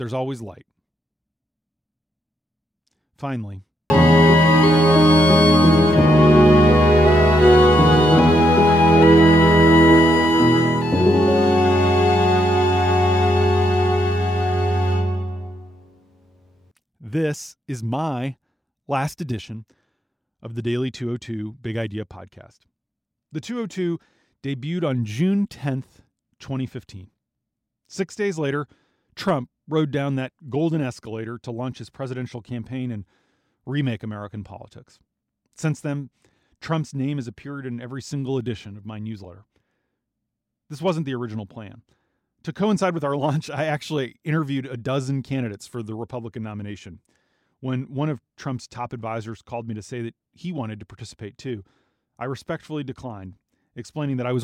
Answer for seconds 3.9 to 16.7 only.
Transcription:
3.90 5.96 G#4 soft
3.90 5.95 C#5 soft
3.95 5.94 E2 soft
3.95 5.95 E2 soft
3.95 8.15 G#3 soft
3.95 5.99 D#4 soft
3.95 4.64 B5 medium
4.29 4.83 G#3 soft
4.62 5.16 G#4 soft
4.62 5.98 C#6 medium
4.95 5.50 D#4 soft
5.30 5.84 G#3 soft
5.64 5.98 E3 soft
5.97 8.14 D#2 soft
5.97 8.14 F#4 soft
5.97 10.59 G#4 soft
5.97 10.63 B4 soft
5.97 7.08 D#5 medium
6.33 6.91 G#3 soft
6.69 7.27 B4 soft
7.04 7.64 G#4 soft
7.04 7.42 E5 medium
7.41 8.02 F#4 soft
7.41 8.20 F#5 medium
7.79 8.18 D#3 soft
8.17 10.87 E2 soft
8.17 10.64 E2 soft
8.17 10.60 G#3 soft
8.17 10.59 E4 soft
8.17 9.03 G#5 medium
8.57 9.26 G#3 soft
8.98 9.71 B4 soft
8.98 10.93 B5 medium
9.42 10.19 G#4 soft
9.90 10.71 E4 soft
10.40 10.91 B2 soft
10.92 14.90 F#2 soft
10.92 14.90 G#3 soft
10.92 14.89 F#4 soft
10.92 14.90 G#4 soft
10.92 14.91 F#5 soft
10.92 14.92 A5 soft
10.99 14.97 F#3 soft
11.06 15.04 G#3 soft
11.13 15.11 C#4 soft
11.20 15.18 F#4 soft
11.27 15.25 C#5 soft

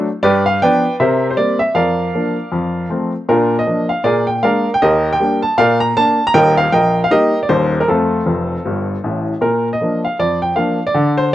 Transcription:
0.23 0.55 G2 medium
0.23 0.45 G4 medium
0.23 0.45 B4 medium
0.23 0.42 D5 medium
0.46 0.59 F5 medium
0.62 0.83 F3 soft
0.62 0.83 B3 soft
0.62 0.84 D4 soft
0.62 0.98 B4 medium
0.62 0.98 D5 medium
0.62 0.94 G5 loud
1.00 1.32 C3 medium
1.00 1.29 A#4 medium
1.00 1.29 C5 medium
1.00 1.26 E5 medium
1.31 1.38 C5 medium
1.37 1.58 G3 soft
1.37 1.59 A#3 soft
1.37 1.59 C4 soft
1.37 1.57 D5 medium
1.59 1.73 E5 medium
1.75 2.08 F2 medium
1.75 3.09 A#4 medium
1.75 3.09 D5 medium
1.75 2.92 F5 medium
2.14 2.35 F3 soft
2.14 2.35 A#3 soft
2.14 2.36 D4 soft
2.52 2.84 F2 medium
2.90 3.11 F3 soft
2.90 3.11 A3 soft
2.90 3.11 C4 soft
3.29 3.61 A#2 medium
3.29 3.58 D4 medium
3.29 3.58 F4 medium
3.29 3.55 A#4 medium
3.59 3.85 D#5 medium
3.66 3.87 F3 soft
3.66 3.88 A#3 soft
3.66 3.88 D4 soft
3.89 4.02 F5 medium
4.04 4.37 A#2 medium
4.04 4.27 G#4 medium
4.04 4.27 A#4 medium
4.04 4.24 D5 medium
4.27 4.40 G5 medium
4.43 4.64 G#3 soft
4.43 4.64 A#3 soft
4.43 4.65 D4 soft
4.43 4.72 A#4 medium
4.43 4.72 D5 medium
4.43 4.69 F5 medium
4.74 4.82 G5 medium
4.82 5.14 D#2 medium
4.82 5.11 G4 medium
4.82 5.11 A#4 medium
4.82 5.08 D#5 medium
5.13 5.38 G5 medium
5.20 5.41 G3 soft
5.20 5.41 A#3 soft
5.20 5.41 D4 soft
5.42 5.56 A5 medium
5.58 5.90 A#2 medium
5.58 5.80 A#4 medium
5.58 5.80 D5 medium
5.58 5.77 F5 medium
5.80 5.94 A#5 medium
5.97 6.18 A#3 medium
5.97 6.18 D4 medium
5.97 6.23 A5 loud
6.27 6.35 A#5 loud
6.34 6.65 D#1 medium
6.34 6.65 D#2 medium
6.34 6.56 A#4 medium
6.34 6.56 D#5 medium
6.34 6.54 G5 loud
6.57 6.70 F5 medium
6.72 7.03 A#1 medium
6.72 7.02 A#4 medium
6.72 7.02 D#5 medium
6.72 6.99 G5 loud
7.04 7.11 F5 medium
7.11 7.32 G3 soft
7.11 7.32 A#3 soft
7.11 7.32 D#4 soft
7.11 7.40 G4 medium
7.11 7.40 A#4 medium
7.11 7.37 D#5 medium
7.43 7.50 D5 medium
7.49 7.80 D#1 medium
7.49 7.80 D#2 medium
7.49 7.75 C5 medium
7.80 7.88 A#4 medium
7.88 8.19 F2 medium
7.88 8.20 A3 medium
7.88 9.22 C4 medium
7.88 9.22 F4 medium
7.88 9.05 A4 medium
8.26 8.55 F1 medium
8.26 8.55 F2 medium
8.65 8.93 G1 medium
8.65 8.94 G2 medium
9.04 9.32 A1 medium
9.04 9.32 A2 medium
9.41 9.74 A#2 medium
9.41 9.67 A#4 medium
9.73 9.98 D#5 medium
9.81 10.02 F3 soft
9.81 10.02 A#3 soft
9.81 10.02 D4 soft
10.05 10.17 F5 medium
10.19 10.51 F2 medium
10.19 10.38 D5 medium
10.42 10.54 G5 medium
10.56 10.77 F3 soft
10.56 10.77 A#3 soft
10.56 10.78 D4 medium
10.56 10.82 F5 medium
10.87 11.12 D5 medium
10.94 11.27 D3 medium
11.18 11.30 C5 medium

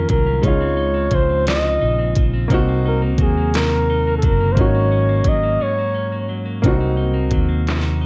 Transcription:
0.00 0.38 D#3 medium
0.00 0.42 D#3 medium
0.00 0.39 A#3 medium
0.00 0.26 C#4 medium
0.00 0.40 C#4 medium
0.00 0.42 F4 medium
0.00 0.45 F4 medium
0.00 0.10 A#4 loud
0.09 0.41 C2 loud
0.09 0.50 F#3 medium
0.09 0.46 A#4 medium
0.09 kick loud
0.09 closed hi-hat medium
0.26 0.60 C#4 medium
0.42 1.09 C#2 loud
0.42 1.45 C#3 medium
0.42 2.45 G#3 medium
0.42 0.76 D#4 medium
0.42 2.47 D#4 medium
0.42 1.16 C#5 loud
0.42 kick loud
0.42 closed hi-hat medium
0.47 2.48 F4 medium
0.60 0.94 C4 medium
0.77 1.47 D#4 medium
0.94 1.29 C4 medium
1.11 1.77 C#2 loud
1.11 2.16 F3 medium
1.11 1.48 C5 loud
1.11 kick loud
1.11 closed hi-hat medium
1.29 1.64 C4 medium
1.47 2.50 C#3 medium
1.47 1.81 D#4 medium
1.47 2.21 D#5 loud
1.47 snare loud
1.47 closed hi-hat medium
1.64 1.98 C4 medium
1.82 2.13 A#1 medium
1.82 2.51 D#4 medium
1.99 2.33 C4 medium
2.16 2.48 A#1 medium
2.16 2.58 F3 medium
2.16 kick medium
2.16 closed hi-hat medium
2.34 2.68 C4 medium
2.48 3.19 C2 loud
2.48 3.53 C3 medium
2.48 4.52 A#3 medium
2.48 4.53 C4 medium
2.48 2.85 D#4 medium
2.48 4.54 D#4 medium
2.48 kick loud
2.48 closed hi-hat medium
2.54 4.55 F#4 medium
2.69 3.02 A#3 medium
2.86 3.55 D#4 medium
2.86 3.02 A#4 medium
3.02 3.37 A#3 medium
3.18 4.26 D#2 medium
3.18 4.24 F#3 medium
3.18 3.58 G#4 medium
3.18 kick medium
3.18 closed hi-hat medium
3.37 3.71 A#3 medium
3.54 4.64 C3 medium
3.54 3.90 D#4 medium
3.54 4.17 A#4 loud
3.54 snare loud
3.54 closed hi-hat medium
3.71 4.07 A#3 medium
3.90 4.58 D#4 medium
4.07 4.40 A#3 medium
4.18 4.27 A4 medium
4.22 4.58 F#1 loud
4.22 5.26 F#3 medium
4.22 4.54 A#4 loud
4.22 kick medium
4.22 closed hi-hat medium
4.41 4.74 A#3 medium
4.53 6.59 A#3 medium
4.53 4.62 C5 medium
4.57 5.22 G#1 loud
4.57 5.59 G#2 medium
4.57 6.60 C#4 medium
4.57 4.90 C#4 medium
4.57 6.61 D#4 medium
4.57 6.62 F#4 medium
4.57 5.30 C#5 loud
4.57 kick loud
4.57 closed hi-hat medium
4.75 5.09 A#3 medium
4.92 5.60 C#4 medium
5.09 5.43 A#3 medium
5.24 5.57 G#1 medium
5.24 6.29 F#3 medium
5.24 kick loud
5.24 closed hi-hat medium
5.29 5.64 D#5 loud
5.43 5.78 A#3 medium
5.61 6.71 G#2 medium
5.61 5.93 C#4 medium
5.61 6.39 C#5 loud
5.79 6.12 A#3 medium
5.95 6.63 C#4 medium
6.12 6.45 A#3 medium
6.29 7.32 F#3 medium
6.46 6.80 A#3 medium
6.62 7.33 C2 loud
6.62 7.66 C3 medium
6.62 8.05 A#3 medium
6.62 8.05 C4 medium
6.62 6.71 D4 medium
6.62 6.97 D#4 medium
6.62 kick loud
6.62 closed hi-hat medium
6.67 8.05 F#4 medium
6.72 8.05 D#4 medium
6.80 7.13 A#3 medium
6.97 7.67 D#4 medium
7.14 7.48 A#3 medium
7.31 8.05 D#2 medium
7.31 8.05 F#3 medium
7.31 kick loud
7.31 closed hi-hat medium
7.49 7.83 A#3 medium
7.67 8.05 C3 medium
7.67 8.01 D#4 medium
7.67 snare loud
7.67 closed hi-hat medium
7.84 8.05 A#3 medium
8.01 8.05 D#4 medium

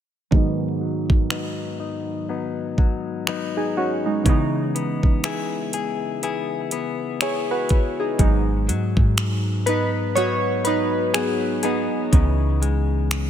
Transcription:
0.31 4.26 G#2 medium
0.31 4.21 D#3 medium
0.31 4.22 F#3 medium
0.31 2.75 G#3 medium
0.31 kick loud
0.35 2.75 B3 medium
0.35 2.76 D#4 medium
0.81 1.29 F#3 medium
1.10 kick medium
1.30 2.28 F#3 medium
1.30 2.29 B3 medium
1.30 1.79 D#4 medium
1.30 finger snap loud
1.80 2.29 D#4 medium
2.29 2.77 F#3 medium
2.29 3.28 B3 medium
2.29 3.28 D#4 medium
2.78 3.27 F#3 medium
2.78 kick medium
3.27 4.37 F#3 medium
3.27 4.75 B3 medium
3.27 4.38 D#4 medium
3.27 finger snap medium
3.57 3.76 D#4 medium
3.57 3.76 G#4 medium
3.77 4.04 C#4 medium
3.77 4.04 F#4 medium
4.06 4.25 G#3 medium
4.06 4.28 D#4 medium
4.24 8.14 C#3 medium
4.24 8.19 C#3 medium
4.24 8.15 E3 medium
4.24 8.15 G#3 medium
4.24 kick loud
4.24 closed hi-hat medium
4.28 8.16 B3 medium
4.28 7.19 D#4 medium
4.75 5.24 B3 medium
4.75 closed hi-hat medium
5.03 kick medium
5.24 6.23 B3 medium
5.24 6.22 E4 medium
5.24 5.73 G#4 medium
5.24 finger snap loud
5.24 closed hi-hat medium
5.73 6.24 G#4 medium
5.73 closed hi-hat medium
6.23 6.72 B3 medium
6.23 7.21 E4 medium
6.23 7.22 G#4 medium
6.23 closed hi-hat medium
6.71 7.21 B3 medium
6.71 closed hi-hat medium
7.21 9.66 B3 medium
7.21 8.31 E4 medium
7.21 7.49 G#4 medium
7.21 8.72 G#4 medium
7.21 7.48 C#5 medium
7.21 finger snap medium
7.21 closed hi-hat medium
7.51 7.97 F#4 medium
7.51 7.97 B4 medium
7.69 kick medium
7.69 closed hi-hat medium
8.00 8.20 D#4 soft
8.00 8.46 G#4 medium
8.19 8.70 G#1 loud
8.19 12.13 G#2 medium
8.19 12.09 F#3 medium
8.19 11.15 B3 soft
8.19 9.67 D#4 medium
8.19 kick loud
8.19 closed hi-hat medium
8.69 8.96 G#2 medium
8.69 10.15 F#3 medium
8.69 closed hi-hat medium
8.97 11.88 G#2 medium
8.97 kick medium
9.17 finger snap loud
9.17 closed hi-hat medium
9.66 10.16 B3 medium
9.66 10.13 D#4 medium
9.66 10.17 B4 medium
9.66 closed hi-hat medium
10.15 11.13 F#3 medium
10.15 11.64 B3 medium
10.15 11.63 D#4 medium
10.15 10.62 F#4 medium
10.15 10.66 C#5 loud
10.15 closed hi-hat medium
10.64 11.12 D#4 medium
10.64 11.15 B4 medium
10.64 closed hi-hat medium
11.14 11.62 F#3 medium
11.14 11.61 B3 medium
11.14 11.60 G#4 medium
11.14 finger snap medium
11.14 closed hi-hat medium
11.63 12.24 F#3 medium
11.63 13.30 B3 medium
11.63 12.12 B3 medium
11.63 12.25 D#4 medium
11.63 13.30 G#4 medium
11.63 closed hi-hat medium
12.12 13.30 C#2 loud
12.12 13.30 C#3 medium
12.12 13.30 E3 medium
12.12 13.30 B3 soft
12.12 13.30 D#4 medium
12.12 kick loud
12.12 closed hi-hat medium
12.62 13.30 G#3 medium
12.62 closed hi-hat medium
13.11 finger snap loud
13.11 closed hi-hat medium

